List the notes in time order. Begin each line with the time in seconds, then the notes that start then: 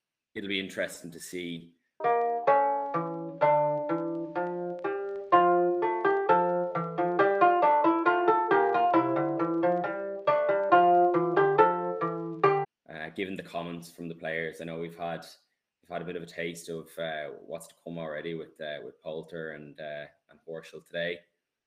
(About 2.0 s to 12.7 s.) Already playing: D#4
2.04 A#3
2.47 A3 C#4
2.94 E3
3.41 D3 D4
3.89 E3
4.36 F3
4.84 G3
5.32 F3 F4
5.82 A3
6.05 G4
6.29 F3 A4
6.75 E3
6.98 F3
7.19 G3 G4
7.41 F4
7.62 A3 D4
7.84 E4
8.05 A2 F4
8.28 A4
8.51 A#2 G4
8.74 F4
8.94 C3 E4
9.16 D3
9.39 E3
9.63 F3
9.84 G3
10.27 A3 D4
10.49 G3
10.72 F3 F4
11.14 E3
11.36 D3 G4
11.58 F3 A4
12.01 E3
12.43 D3 G4